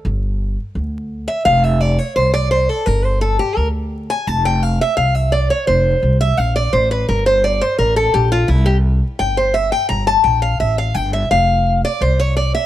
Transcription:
<<
  \new Staff \with { instrumentName = "Steel-string acoustic guitar" } { \time 4/4 \key g \dorian \tempo 4 = 170 r2. r8 e''8 | f''8 e''8 d''8 cis''8 c''8 d''8 c''8 a'8 | bes'8 c''8 a'8 g'8 bes'8 r4 aes''8 | a''8 g''8 f''8 e''8 f''8 e''8 d''8 cis''8 |
c''4. e''8 f''8 d''8 c''8 b'8 | bes'8 c''8 d''8 c''8 bes'8 a'8 g'8 f'8 | e'8 g'8 r4 g''8 c''8 e''8 g''8 | bes''8 a''8 g''8 f''8 e''8 f''8 g''8 e''8 |
f''4. d''8 c''8 cis''8 d''8 e''8 | }
  \new Staff \with { instrumentName = "Upright bass" } { \clef bass \time 4/4 \key g \dorian g,,2 d,2 | f,,2 c,2 | g,,2 d,2 | f,,2 c,2 |
f,,4 c,4 bes,,4 a,,4 | g,,2 a,,4 bes,,4 | c,2 g,,2 | g,,4 bes,,4 a,,4 g,,4 |
f,,2 c,2 | }
>>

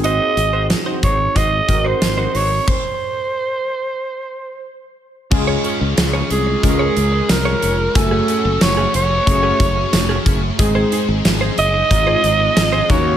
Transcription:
<<
  \new Staff \with { instrumentName = "Alto saxophone" } { \time 4/4 \key aes \mixolydian \tempo 4 = 91 ees''4 r8 des''8 ees''8. c''8. des''8 | c''2. r4 | r4. aes'8 aes'4 bes'4 | a'4 des''8 des''2 r8 |
r4. ees''2 des''8 | }
  \new Staff \with { instrumentName = "Clean electric guitar" } { \time 4/4 \key aes \mixolydian <ees' ges' c''>8 r16 <ees' ges' c''>16 r16 <ees' ges' c''>16 <ees' ges' c''>16 r16 <ees' ges' c''>16 r8 <ees' ges' c''>16 r16 <ees' ges' c''>16 <ees' ges' c''>16 r16 | r1 | r16 <f' aes' des''>16 <f' aes' des''>16 r8 <f' aes' des''>16 r8. <f' aes' des''>16 r8. <f' aes' des''>16 <f' aes' des''>16 r16 | r16 <a des' aes'>16 <a des' aes'>16 r8 <a des' aes'>16 r8. <a des' aes'>16 r8. <a des' aes'>16 <a des' aes'>16 r16 |
r16 <ees' aes' c''>16 <ees' aes' c''>16 r8 <ees' aes' c''>16 r8. <ees' aes' c''>16 r8. <ees' aes' c''>16 <des' ges' bes'>16 r16 | }
  \new Staff \with { instrumentName = "Synth keys" } { \time 4/4 \key aes \mixolydian <c' ees' ges' aes'>4 r4. <c' ees' ges' bes'>4 r8 | r1 | <aes des' f' aes'>4. r8 <aes des' f' bes'>4. r8 | <a des' ges' aes''>4. r8 <a des' ges' aes'>4. r8 |
<aes c' ees' aes'>4. r8 <aes c' ees' f'>4. <bes des' ees' ges'>8 | }
  \new Staff \with { instrumentName = "Distorted electric guitar" } { \time 4/4 \key aes \mixolydian r1 | r1 | <des aes des'>8 <aes des'>4. <aes des'>2 | <ges des' ges'>8 <des' ges'>4. <ges des' ges'>2 |
<aes ees' aes'>8 <ees' aes'>4. <aes ees' aes'>4. <ees bes ees'>8 | }
  \new Staff \with { instrumentName = "Fretless electric bass" } { \clef bass \time 4/4 \key aes \mixolydian aes,,8 aes,,8. r16 aes,,8 aes,,8 aes,,8 aes,,8 aes,,8 | r1 | des,8 r16 des,16 des,8 c,8 des,8 des,8 c,8 f,,8 | ges,,8 r16 ges,,16 ges,,8 f,,8 ges,,8 ges,,8 f,,8 ges,,8 |
aes,,8 r16 aes,,16 aes,,8 ges,,8 aes,,8 aes,,8 aes,,8 ees,8 | }
  \new DrumStaff \with { instrumentName = "Drums" } \drummode { \time 4/4 hh8 hh8 <hh sn>8 <hh bd>8 <hh bd>8 <hh bd>8 <hh sn>8 hho8 | <cymc bd>4 r4 r4 r4 | <cymc bd>8 hh8 <hh sn tamb>8 hh8 <hh bd>8 hh8 <hh sn tamb>8 hh8 | <hh bd>8 hh8 <hh sn tamb>8 hh8 <hh bd>8 <hh bd>8 <hh sn tamb>8 <hh bd>8 |
<hh bd>8 hh8 <hh sn tamb>8 hh8 <hh bd>8 hh8 <hh sn tamb>8 <hh bd>8 | }
>>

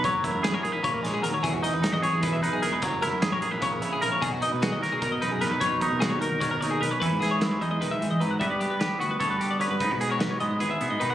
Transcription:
<<
  \new Staff \with { instrumentName = "Clean electric guitar" } { \time 7/8 \key b \major \tempo 4 = 151 cis''8 ais'8 gis'16 cis''16 ais'8 cis''16 ais'16 cis''16 gis'16 ais'16 cis''16 | gis'16 fis'16 dis''16 b'16 gis'16 dis''16 cis''16 gis'16 b'16 e''16 b'16 gis'16 ais'16 b'16 | cis''8 ais'8 gis'16 cis''16 ais'8 cis''16 ais'16 cis''16 gis'16 ais'16 cis''16 | gis'16 fis'16 dis''16 b'16 gis'16 dis''16 cis''16 gis'16 ais'16 dis''16 b'16 gis'16 ais'16 b'16 |
cis''8 ais'8 gis'16 cis''16 ais'8 cis''16 ais'16 cis''16 gis'16 ais'16 cis''16 | b'8 gis'16 cis''16 b'16 cis''16 dis''16 dis''16 b'16 e''8 dis''16 b'16 fis''16 | e''16 d''16 g'16 b'16 g'8 fis'16 b'16 cis''16 b'16 g'16 d''16 cis''16 b'16 | b'8 gis'16 cis''16 b'16 cis''16 dis''16 dis''16 b'16 e''8 dis''16 b'16 fis''16 | }
  \new Staff \with { instrumentName = "Clean electric guitar" } { \time 7/8 \key b \major << { r8 e'8 gis'16 ais'16 gis'16 b'4.~ b'16 | r8 dis'8 dis'16 fis'16 gis'4 dis'8 gis'8 | r8 e'8 gis'16 ais'16 gis'16 b'8. e'8 ais'8 | r8 dis'8 fis'8 ais'4 dis'8 b'8 |
r8 dis'8 fis'8 ais'4 dis'8 b'8 | e'8 gis'8 e'8 dis'2 | <b fis' b'>8 b'8 b'8 fis'8 a'8 fis'8 b'8 | dis'16 fis'16 gis'16 ais'16 fis'8 b8 gis'8 b8 dis'16 fis'16 | } \\ { fis2 ais8 gis8 fis8 | e2 b,4. | fis2 cis4. | b,2 b,4. |
b,2 b,4. | e4. gis8 dis8 e8 fis8 | g4. b4. d8 | gis,4. gis4. dis8 | } >> }
  \new Staff \with { instrumentName = "Fingered electric bass" } { \clef bass \time 7/8 \key b \major fis,,8. fis,8 ais,,8 ais,,8 r16 ais,,8 dis,16 r16 | e,,8 r16 e,8 gis,,16 r16 e,8. b,,8 e,,8 | fis,,8. fis,8 ais,,8 ais,,8 r16 ais,,8 ais,,16 r16 | b,,8 r16 b,8 dis,16 r16 b,8. fis,8 b,,8 |
b,,8. b,8 dis,8 dis,8 r16 dis,8 b,,16 r16 | e,16 gis,4~ gis,16 e,8 b,,16 r16 gis,16 e16 gis,8 | g,16 g,8 r8. d,8 d,16 g,4 g,16 | gis,16 b,4~ b,16 gis,8 dis,16 r16 b,16 gis,16 b,8 | }
  \new DrumStaff \with { instrumentName = "Drums" } \drummode { \time 7/8 <hh bd>8 <hh bd>8 <hh sn>8 hh8 <hh bd>8 <hh sn>8 hh8 | <hh bd>8 hh8 <hh sn>8 hh8 <hh bd sn>8 hh8 hh8 | <hh bd>8 <hh bd sn>8 <hh sn>8 hh8 <hh bd sn>8 hh8 hh8 | <hh bd>8 hh8 <hh sn>8 <hh sn>8 <hh bd>8 hh8 <hh sn>8 |
<hh bd>8 <hh bd>8 <hh sn>8 hh8 <hh bd sn>8 hh8 hh8 | <hh bd>8 <hh sn>8 <hh sn>8 hh8 hh8 hh8 hh8 | <hh bd>8 hh8 <hh sn>8 hh8 <hh bd>8 hh8 hh8 | <hh bd>8 hh8 <hh sn>8 hh8 hh8 hh8 hh8 | }
>>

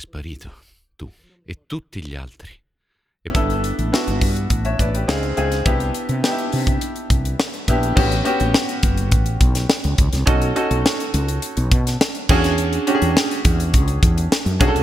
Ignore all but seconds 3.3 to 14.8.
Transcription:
<<
  \new Staff \with { instrumentName = "Grand piano" } { \time 4/4 \key a \mixolydian \tempo 4 = 104 << { r2 r16 <cis'' e''>16 <b' d''>16 <g' b'>8 r8. | r1 | r1 | r1 |
r1 | } \\ { <b d' e' a'>8. r16 <b d' e' fis'>4. r8 <bis dis' eis' gis'>8 <bis dis' eis' gis'>8 | <b d' e' g'>8. r16 <b d' dis' e' g'>4. r4 <b d' e' g'>8 | <b cis' fis' g'>8 <b cis' fis' g'>4. r2 | <cis' dis' fis' a'>8 <cis' dis' fis' a'>4. r4. <cis' d' fis' gis'>8~ |
<cis' d' fis' gis'>8 <cis' d' fis' g' gis'>4. r4. <cis' d' fis' gis' a'>8 | } >> }
  \new Staff \with { instrumentName = "Fretless electric bass" } { \clef bass \time 4/4 \key a \mixolydian g,,8. a,,16 r16 g,,16 g,8 a,,8 a,,8 cis,8 cis,8 | c,8 r16 c16 r8 c8 r8 c,8 r8 ais,,8 | a,,8 r16 a,,16 r8 fis,,8 a,,8 b,,8 r16 cis,16 cis,16 c,16 | b,,8 r16 b,,16 r8 cis,8 r16 b,,16 b,8 r8 e,8~ |
e,8 r16 e,16 r8 e,8 cis,8 e,8 r16 fis,16 b,,16 c,16 | }
  \new DrumStaff \with { instrumentName = "Drums" } \drummode { \time 4/4 <hh bd>16 hh16 hh16 hh16 sn16 hh16 <hho bd>16 hh16 <hh bd>16 hh16 <hh bd>16 hh16 sn16 hh16 hh16 <hh sn>16 | <hh bd>16 hh16 hh16 hh16 sn16 hh16 hho16 <hh bd>16 hh16 hh16 <hh bd>16 hh16 sn16 hh16 <hh bd>16 hh16 | <cymc bd>16 hh16 hh16 hh16 sn16 hh16 <hh bd>16 hh16 <hh bd>16 hh16 <hh bd>16 <hh sn>16 sn16 hh16 <hh bd>16 <hh sn>16 | <hh bd>16 hh16 hh16 hh16 sn16 hh16 hh16 hh16 hh16 hh16 <hh bd>16 <hh sn>16 sn16 hh16 <cymc bd>16 <hh sn>16 |
hh16 hh16 hh16 hh16 sn16 hh16 <hh bd>16 hh16 <hh bd>16 hh16 <hh bd>16 hh16 sn16 hh16 <hh bd>16 hh16 | }
>>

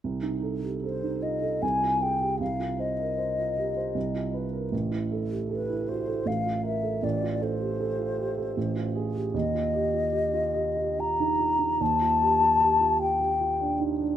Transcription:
<<
  \new Staff \with { instrumentName = "Flute" } { \time 3/4 \key c \minor \tempo 4 = 77 r4 c''8 ees''8 aes''8 g''8 | f''8 ees''2 r8 | r4 b'8 c''8 f''8 e''8 | d''8 c''2 r8 |
ees''2 bes''4 | a''4. g''4 r8 | }
  \new Staff \with { instrumentName = "Grand piano" } { \time 3/4 \key c \minor c,16 ees'16 a'16 g'16 a'16 ees'16 f'16 a'16 c,16 f'16 aes'16 g'16 | c,16 f'16 c''16 bes'16 c''16 f'16 g'16 c''16 c,16 f'16 b'16 bes'16 | a,,16 e'16 a'16 g'16 a'16 e'16 fis'16 a'16 a,,16 f'16 bes'16 a'16 | a,,16 f'16 a'16 g'16 a'16 f'16 g'16 a'16 a,,16 f'16 gis'16 g'16 |
ees,16 f'16 g'16 f'16 g'16 f'16 g'16 g'16 f'16 ees'16 f'16 ees'16 | ees,16 f'16 g'16 f'16 g'16 f'16 g'16 g'16 f'16 d'16 ees'16 d'16 | }
>>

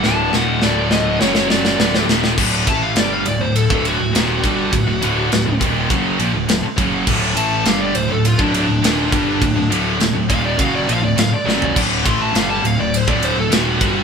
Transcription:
<<
  \new Staff \with { instrumentName = "Lead electric guitar" } { \time 4/4 \tempo 4 = 102 a''8 fis''8 d''8 ees''8 cis''8 d''4 r8 | r8 a''16 f''16 d''16 f''16 d''16 c''16 a'8 fis'4.~ | fis'4. r2 r8 | r8 a''8 f''16 d''16 c''16 a'16 f'16 d'16 d'4.~ |
d'8 r4 f''16 d''16 f''16 d''16 f''16 d''16 f''16 d''16 d''8 | r8 c'''16 a''16 f''16 a''16 f''16 d''16 c''16 d''16 c''16 a'16 fis'4 | }
  \new Staff \with { instrumentName = "Distorted electric guitar" } { \clef bass \time 4/4 <d, a, d>8 <ees, bes, ees>8 <d, a, d>4 <fis, cis fis>4 <d, a, d>8 <ees, bes, ees>8 | <d, a, d>8 <a, e a>8 <g, d g>8 <d, a,>16 <d, a,>8 <d, a, d>8 <d, a,>16 <ees, bes, ees>8 <g, d g>8 | <d, a,>16 <d, a,>16 <d, a, d>8 <d, a,>16 <d, a,>16 <ees, bes, ees>8 <fis, cis fis>8 <bes, f>16 <d, a,>16 <d, a,>16 r16 <fis, cis fis>8 | <d, a, d>8 <a, e a>8 <g, d g>8 <d, a,>16 <d, a,>8 <d, a, d>8 <d, a,>16 <ees, bes, ees>8 <g, d g>8 |
<d, a,>16 <d, a,>16 <d, a, d>8 <d, a,>16 <d, a,>16 <ees, bes, ees>8 <fis, cis fis>8 <bes, f>16 <d, a,>16 <d, a,>16 r16 <fis, cis fis>8 | <d, a, d>8 <a, e a>8 <g, d g>8 <d, a,>16 <d, a,>8 <d, a, d>8 <d, a,>16 <ees, bes, ees>8 <g, d g>8 | }
  \new Staff \with { instrumentName = "Distorted electric guitar" } { \clef bass \time 4/4 <d, a, d>8 <ees, bes, ees>8 <d, a, d>4 <fis, cis fis>4 <d, a, d>8 <ees, bes, ees>8 | <d, a, d>8 <a, e a>8 <g, d g>8 <d, a,>16 <d, a,>8 <d, a, d>8 <d, a,>16 <ees, bes, ees>8 <g, d g>8 | <d, a,>16 <d, a,>16 <d, a, d>8 <d, a,>16 <d, a,>16 <ees, bes, ees>8 <fis, cis fis>8 <bes, f>16 <d, a,>16 <d, a,>16 r16 <fis, cis fis>8 | <d, a, d>8 <a, e a>8 <g, d g>8 <d, a,>16 <d, a,>8 <d, a, d>8 <d, a,>16 <ees, bes, ees>8 <g, d g>8 |
<d, a,>16 <d, a,>16 <d, a, d>8 <d, a,>16 <d, a,>16 <ees, bes, ees>8 <fis, cis fis>8 <bes, f>16 <d, a,>16 <d, a,>16 r16 <fis, cis fis>8 | <d, a, d>8 <a, e a>8 <g, d g>8 <d, a,>16 <d, a,>8 <d, a, d>8 <d, a,>16 <ees, bes, ees>8 <g, d g>8 | }
  \new Staff \with { instrumentName = "Distorted electric guitar" } { \clef bass \time 4/4 <d, a, d>8 <ees, bes, ees>8 <d, a, d>4 <fis, cis fis>4 <d, a, d>8 <ees, bes, ees>8 | <d, a, d>8 <a, e a>8 <g, d g>8 <d, a,>16 <d, a,>8 <d, a, d>8 <d, a,>16 <ees, bes, ees>8 <g, d g>8 | <d, a,>16 <d, a,>16 <d, a, d>8 <d, a,>16 <d, a,>16 <ees, bes, ees>8 <fis, cis fis>8 <bes, f>16 <d, a,>16 <d, a,>16 r16 <fis, cis fis>8 | <d, a, d>8 <a, e a>8 <g, d g>8 <d, a,>16 <d, a,>8 <d, a, d>8 <d, a,>16 <ees, bes, ees>8 <g, d g>8 |
<d, a,>16 <d, a,>16 <d, a, d>8 <d, a,>16 <d, a,>16 <ees, bes, ees>8 <fis, cis fis>8 <bes, f>16 <d, a,>16 <d, a,>16 r16 <fis, cis fis>8 | <d, a, d>8 <a, e a>8 <g, d g>8 <d, a,>16 <d, a,>8 <d, a, d>8 <d, a,>16 <ees, bes, ees>8 <g, d g>8 | }
  \new Staff \with { instrumentName = "Picked electric bass" } { \clef bass \time 4/4 d,,8 ees,,8 d,,4 fis,,4 d,,8 ees,,8 | d,,8 a,,8 g,,8 d,,16 d,,8 d,,8 d,,16 ees,,8 g,,8 | d,,16 d,,16 d,,8 d,,16 d,,16 ees,,8 fis,,8 bes,,16 d,,16 d,,16 r16 fis,,8 | d,,8 a,,8 g,,8 d,,16 d,,8 d,,8 d,,16 ees,,8 g,,8 |
d,,16 d,,16 d,,8 d,,16 d,,16 ees,,8 fis,,8 bes,,16 d,,16 d,,16 r16 fis,,8 | d,,8 a,,8 g,,8 d,,16 d,,8 d,,8 d,,16 ees,,8 g,,8 | }
  \new DrumStaff \with { instrumentName = "Drums" } \drummode { \time 4/4 sn8 sn8 sn8 sn8 sn16 sn16 sn16 sn16 sn16 sn16 sn16 sn16 | <cymc bd>8 <bd cymr>8 <cymr sn>8 cymr8 cymr16 bd16 cymr8 <cymr sn>8 <bd cymr>8 | <bd cymr>8 cymr8 <cymr sn>8 <bd cymr>8 <bd cymr>8 cymr8 <cymr sn>8 <bd cymr>8 | <cymc bd>8 cymr8 <cymr sn>8 cymr8 cymr16 bd16 cymr8 <cymr sn>8 <bd cymr>8 |
<bd cymr>8 cymr8 <cymr sn>8 <bd cymr>8 <bd cymr>8 cymr8 <cymr sn>8 sn16 tomfh16 | <cymc bd cymr>8 <bd cymr>8 <cymr sn>8 cymr8 cymr16 bd16 cymr8 <cymr sn>8 <bd cymr>8 | }
>>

